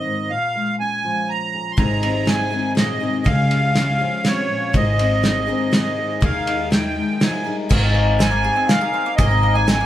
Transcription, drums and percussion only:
0, 0, Header, 1, 2, 480
1, 0, Start_track
1, 0, Key_signature, -4, "major"
1, 0, Tempo, 493827
1, 289, Time_signature, 3, 2, 24, 8
1, 9574, End_track
2, 0, Start_track
2, 0, Title_t, "Drums"
2, 1726, Note_on_c, 9, 51, 45
2, 1728, Note_on_c, 9, 36, 79
2, 1823, Note_off_c, 9, 51, 0
2, 1826, Note_off_c, 9, 36, 0
2, 1971, Note_on_c, 9, 51, 48
2, 2068, Note_off_c, 9, 51, 0
2, 2209, Note_on_c, 9, 38, 61
2, 2209, Note_on_c, 9, 51, 49
2, 2306, Note_off_c, 9, 38, 0
2, 2306, Note_off_c, 9, 51, 0
2, 2693, Note_on_c, 9, 38, 69
2, 2693, Note_on_c, 9, 51, 46
2, 2791, Note_off_c, 9, 38, 0
2, 2791, Note_off_c, 9, 51, 0
2, 3169, Note_on_c, 9, 51, 54
2, 3170, Note_on_c, 9, 36, 91
2, 3266, Note_off_c, 9, 51, 0
2, 3267, Note_off_c, 9, 36, 0
2, 3410, Note_on_c, 9, 51, 48
2, 3508, Note_off_c, 9, 51, 0
2, 3649, Note_on_c, 9, 38, 67
2, 3649, Note_on_c, 9, 51, 54
2, 3746, Note_off_c, 9, 38, 0
2, 3746, Note_off_c, 9, 51, 0
2, 4128, Note_on_c, 9, 38, 63
2, 4128, Note_on_c, 9, 51, 54
2, 4225, Note_off_c, 9, 38, 0
2, 4225, Note_off_c, 9, 51, 0
2, 4609, Note_on_c, 9, 36, 80
2, 4609, Note_on_c, 9, 51, 50
2, 4706, Note_off_c, 9, 36, 0
2, 4706, Note_off_c, 9, 51, 0
2, 4853, Note_on_c, 9, 51, 49
2, 4950, Note_off_c, 9, 51, 0
2, 5090, Note_on_c, 9, 38, 68
2, 5090, Note_on_c, 9, 51, 44
2, 5187, Note_off_c, 9, 38, 0
2, 5187, Note_off_c, 9, 51, 0
2, 5567, Note_on_c, 9, 38, 68
2, 5567, Note_on_c, 9, 51, 50
2, 5664, Note_off_c, 9, 38, 0
2, 5664, Note_off_c, 9, 51, 0
2, 6047, Note_on_c, 9, 51, 47
2, 6049, Note_on_c, 9, 36, 88
2, 6145, Note_off_c, 9, 51, 0
2, 6146, Note_off_c, 9, 36, 0
2, 6291, Note_on_c, 9, 51, 49
2, 6388, Note_off_c, 9, 51, 0
2, 6531, Note_on_c, 9, 38, 70
2, 6531, Note_on_c, 9, 51, 47
2, 6628, Note_off_c, 9, 38, 0
2, 6628, Note_off_c, 9, 51, 0
2, 7011, Note_on_c, 9, 38, 75
2, 7011, Note_on_c, 9, 51, 54
2, 7108, Note_off_c, 9, 38, 0
2, 7108, Note_off_c, 9, 51, 0
2, 7489, Note_on_c, 9, 49, 92
2, 7492, Note_on_c, 9, 36, 106
2, 7587, Note_off_c, 9, 49, 0
2, 7589, Note_off_c, 9, 36, 0
2, 7972, Note_on_c, 9, 38, 77
2, 7972, Note_on_c, 9, 42, 59
2, 8069, Note_off_c, 9, 38, 0
2, 8069, Note_off_c, 9, 42, 0
2, 8449, Note_on_c, 9, 38, 76
2, 8449, Note_on_c, 9, 42, 56
2, 8547, Note_off_c, 9, 38, 0
2, 8547, Note_off_c, 9, 42, 0
2, 8927, Note_on_c, 9, 42, 61
2, 8930, Note_on_c, 9, 36, 110
2, 9024, Note_off_c, 9, 42, 0
2, 9027, Note_off_c, 9, 36, 0
2, 9407, Note_on_c, 9, 38, 82
2, 9407, Note_on_c, 9, 42, 55
2, 9505, Note_off_c, 9, 38, 0
2, 9505, Note_off_c, 9, 42, 0
2, 9574, End_track
0, 0, End_of_file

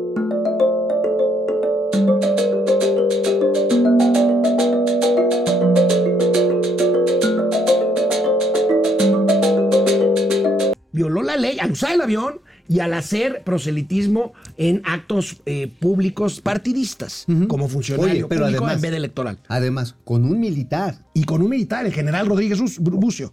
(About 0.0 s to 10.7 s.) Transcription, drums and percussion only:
0, 0, Header, 1, 2, 480
1, 0, Start_track
1, 0, Tempo, 293542
1, 281, Time_signature, 12, 3, 24, 8
1, 17552, End_track
2, 0, Start_track
2, 0, Title_t, "Drums"
2, 3151, Note_on_c, 9, 70, 57
2, 3315, Note_off_c, 9, 70, 0
2, 3630, Note_on_c, 9, 70, 45
2, 3794, Note_off_c, 9, 70, 0
2, 3885, Note_on_c, 9, 70, 62
2, 4048, Note_off_c, 9, 70, 0
2, 4367, Note_on_c, 9, 70, 40
2, 4530, Note_off_c, 9, 70, 0
2, 4591, Note_on_c, 9, 70, 57
2, 4754, Note_off_c, 9, 70, 0
2, 5077, Note_on_c, 9, 70, 46
2, 5241, Note_off_c, 9, 70, 0
2, 5300, Note_on_c, 9, 70, 56
2, 5464, Note_off_c, 9, 70, 0
2, 5797, Note_on_c, 9, 70, 42
2, 5961, Note_off_c, 9, 70, 0
2, 6050, Note_on_c, 9, 70, 54
2, 6213, Note_off_c, 9, 70, 0
2, 6535, Note_on_c, 9, 70, 42
2, 6698, Note_off_c, 9, 70, 0
2, 6776, Note_on_c, 9, 70, 59
2, 6940, Note_off_c, 9, 70, 0
2, 7268, Note_on_c, 9, 70, 46
2, 7432, Note_off_c, 9, 70, 0
2, 7510, Note_on_c, 9, 70, 70
2, 7674, Note_off_c, 9, 70, 0
2, 7963, Note_on_c, 9, 70, 57
2, 8127, Note_off_c, 9, 70, 0
2, 8205, Note_on_c, 9, 70, 63
2, 8368, Note_off_c, 9, 70, 0
2, 8683, Note_on_c, 9, 70, 56
2, 8847, Note_off_c, 9, 70, 0
2, 8934, Note_on_c, 9, 70, 69
2, 9097, Note_off_c, 9, 70, 0
2, 9420, Note_on_c, 9, 70, 55
2, 9584, Note_off_c, 9, 70, 0
2, 9643, Note_on_c, 9, 70, 75
2, 9806, Note_off_c, 9, 70, 0
2, 10142, Note_on_c, 9, 70, 52
2, 10306, Note_off_c, 9, 70, 0
2, 10367, Note_on_c, 9, 70, 76
2, 10531, Note_off_c, 9, 70, 0
2, 10845, Note_on_c, 9, 70, 57
2, 11009, Note_off_c, 9, 70, 0
2, 11093, Note_on_c, 9, 70, 64
2, 11257, Note_off_c, 9, 70, 0
2, 11564, Note_on_c, 9, 70, 49
2, 11728, Note_off_c, 9, 70, 0
2, 11797, Note_on_c, 9, 70, 65
2, 11960, Note_off_c, 9, 70, 0
2, 12296, Note_on_c, 9, 70, 50
2, 12459, Note_off_c, 9, 70, 0
2, 12542, Note_on_c, 9, 70, 67
2, 12705, Note_off_c, 9, 70, 0
2, 13023, Note_on_c, 9, 70, 51
2, 13187, Note_off_c, 9, 70, 0
2, 13265, Note_on_c, 9, 70, 76
2, 13428, Note_off_c, 9, 70, 0
2, 13745, Note_on_c, 9, 70, 52
2, 13909, Note_off_c, 9, 70, 0
2, 13981, Note_on_c, 9, 70, 63
2, 14144, Note_off_c, 9, 70, 0
2, 14461, Note_on_c, 9, 70, 53
2, 14624, Note_off_c, 9, 70, 0
2, 14705, Note_on_c, 9, 70, 77
2, 14868, Note_off_c, 9, 70, 0
2, 15190, Note_on_c, 9, 70, 63
2, 15353, Note_off_c, 9, 70, 0
2, 15416, Note_on_c, 9, 70, 75
2, 15579, Note_off_c, 9, 70, 0
2, 15893, Note_on_c, 9, 70, 59
2, 16056, Note_off_c, 9, 70, 0
2, 16141, Note_on_c, 9, 70, 80
2, 16305, Note_off_c, 9, 70, 0
2, 16620, Note_on_c, 9, 70, 67
2, 16783, Note_off_c, 9, 70, 0
2, 16854, Note_on_c, 9, 70, 72
2, 17018, Note_off_c, 9, 70, 0
2, 17330, Note_on_c, 9, 70, 60
2, 17493, Note_off_c, 9, 70, 0
2, 17552, End_track
0, 0, End_of_file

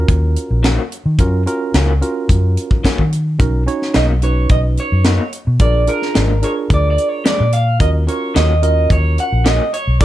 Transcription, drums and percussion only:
0, 0, Header, 1, 2, 480
1, 0, Start_track
1, 0, Key_signature, -6, "minor"
1, 0, Tempo, 550964
1, 1039, Time_signature, 4, 2, 24, 8
1, 8747, End_track
2, 0, Start_track
2, 0, Title_t, "Drums"
2, 72, Note_on_c, 9, 42, 70
2, 74, Note_on_c, 9, 36, 101
2, 160, Note_off_c, 9, 42, 0
2, 161, Note_off_c, 9, 36, 0
2, 315, Note_on_c, 9, 42, 60
2, 402, Note_off_c, 9, 42, 0
2, 557, Note_on_c, 9, 42, 82
2, 561, Note_on_c, 9, 38, 107
2, 644, Note_off_c, 9, 42, 0
2, 648, Note_off_c, 9, 38, 0
2, 800, Note_on_c, 9, 42, 55
2, 887, Note_off_c, 9, 42, 0
2, 1033, Note_on_c, 9, 42, 89
2, 1034, Note_on_c, 9, 36, 106
2, 1120, Note_off_c, 9, 42, 0
2, 1122, Note_off_c, 9, 36, 0
2, 1281, Note_on_c, 9, 42, 61
2, 1368, Note_off_c, 9, 42, 0
2, 1516, Note_on_c, 9, 42, 82
2, 1520, Note_on_c, 9, 38, 103
2, 1604, Note_off_c, 9, 42, 0
2, 1607, Note_off_c, 9, 38, 0
2, 1761, Note_on_c, 9, 42, 59
2, 1848, Note_off_c, 9, 42, 0
2, 1997, Note_on_c, 9, 42, 81
2, 1998, Note_on_c, 9, 36, 98
2, 2085, Note_off_c, 9, 36, 0
2, 2085, Note_off_c, 9, 42, 0
2, 2240, Note_on_c, 9, 42, 60
2, 2327, Note_off_c, 9, 42, 0
2, 2359, Note_on_c, 9, 36, 80
2, 2447, Note_off_c, 9, 36, 0
2, 2479, Note_on_c, 9, 36, 72
2, 2484, Note_on_c, 9, 42, 86
2, 2487, Note_on_c, 9, 38, 103
2, 2566, Note_off_c, 9, 36, 0
2, 2571, Note_off_c, 9, 42, 0
2, 2574, Note_off_c, 9, 38, 0
2, 2600, Note_on_c, 9, 36, 67
2, 2687, Note_off_c, 9, 36, 0
2, 2722, Note_on_c, 9, 42, 57
2, 2809, Note_off_c, 9, 42, 0
2, 2959, Note_on_c, 9, 36, 117
2, 2962, Note_on_c, 9, 42, 83
2, 3046, Note_off_c, 9, 36, 0
2, 3049, Note_off_c, 9, 42, 0
2, 3203, Note_on_c, 9, 42, 55
2, 3290, Note_off_c, 9, 42, 0
2, 3328, Note_on_c, 9, 38, 30
2, 3415, Note_off_c, 9, 38, 0
2, 3432, Note_on_c, 9, 42, 77
2, 3435, Note_on_c, 9, 38, 108
2, 3519, Note_off_c, 9, 42, 0
2, 3523, Note_off_c, 9, 38, 0
2, 3674, Note_on_c, 9, 42, 52
2, 3762, Note_off_c, 9, 42, 0
2, 3913, Note_on_c, 9, 42, 75
2, 3918, Note_on_c, 9, 36, 108
2, 4000, Note_off_c, 9, 42, 0
2, 4005, Note_off_c, 9, 36, 0
2, 4157, Note_on_c, 9, 42, 52
2, 4244, Note_off_c, 9, 42, 0
2, 4392, Note_on_c, 9, 42, 80
2, 4396, Note_on_c, 9, 38, 102
2, 4479, Note_off_c, 9, 42, 0
2, 4483, Note_off_c, 9, 38, 0
2, 4639, Note_on_c, 9, 42, 58
2, 4726, Note_off_c, 9, 42, 0
2, 4873, Note_on_c, 9, 42, 86
2, 4877, Note_on_c, 9, 36, 108
2, 4960, Note_off_c, 9, 42, 0
2, 4964, Note_off_c, 9, 36, 0
2, 5115, Note_on_c, 9, 42, 63
2, 5202, Note_off_c, 9, 42, 0
2, 5246, Note_on_c, 9, 38, 30
2, 5333, Note_off_c, 9, 38, 0
2, 5358, Note_on_c, 9, 42, 84
2, 5362, Note_on_c, 9, 38, 106
2, 5445, Note_off_c, 9, 42, 0
2, 5449, Note_off_c, 9, 38, 0
2, 5598, Note_on_c, 9, 42, 55
2, 5685, Note_off_c, 9, 42, 0
2, 5839, Note_on_c, 9, 36, 110
2, 5840, Note_on_c, 9, 42, 79
2, 5926, Note_off_c, 9, 36, 0
2, 5927, Note_off_c, 9, 42, 0
2, 6081, Note_on_c, 9, 42, 59
2, 6168, Note_off_c, 9, 42, 0
2, 6319, Note_on_c, 9, 42, 86
2, 6323, Note_on_c, 9, 38, 109
2, 6406, Note_off_c, 9, 42, 0
2, 6410, Note_off_c, 9, 38, 0
2, 6556, Note_on_c, 9, 42, 61
2, 6643, Note_off_c, 9, 42, 0
2, 6797, Note_on_c, 9, 36, 117
2, 6798, Note_on_c, 9, 42, 85
2, 6884, Note_off_c, 9, 36, 0
2, 6885, Note_off_c, 9, 42, 0
2, 7041, Note_on_c, 9, 42, 63
2, 7129, Note_off_c, 9, 42, 0
2, 7280, Note_on_c, 9, 42, 76
2, 7283, Note_on_c, 9, 38, 108
2, 7367, Note_off_c, 9, 42, 0
2, 7370, Note_off_c, 9, 38, 0
2, 7517, Note_on_c, 9, 42, 57
2, 7604, Note_off_c, 9, 42, 0
2, 7755, Note_on_c, 9, 36, 101
2, 7756, Note_on_c, 9, 42, 75
2, 7843, Note_off_c, 9, 36, 0
2, 7844, Note_off_c, 9, 42, 0
2, 7997, Note_on_c, 9, 42, 58
2, 8084, Note_off_c, 9, 42, 0
2, 8236, Note_on_c, 9, 42, 77
2, 8240, Note_on_c, 9, 38, 104
2, 8323, Note_off_c, 9, 42, 0
2, 8327, Note_off_c, 9, 38, 0
2, 8482, Note_on_c, 9, 42, 57
2, 8569, Note_off_c, 9, 42, 0
2, 8716, Note_on_c, 9, 42, 83
2, 8718, Note_on_c, 9, 36, 109
2, 8747, Note_off_c, 9, 36, 0
2, 8747, Note_off_c, 9, 42, 0
2, 8747, End_track
0, 0, End_of_file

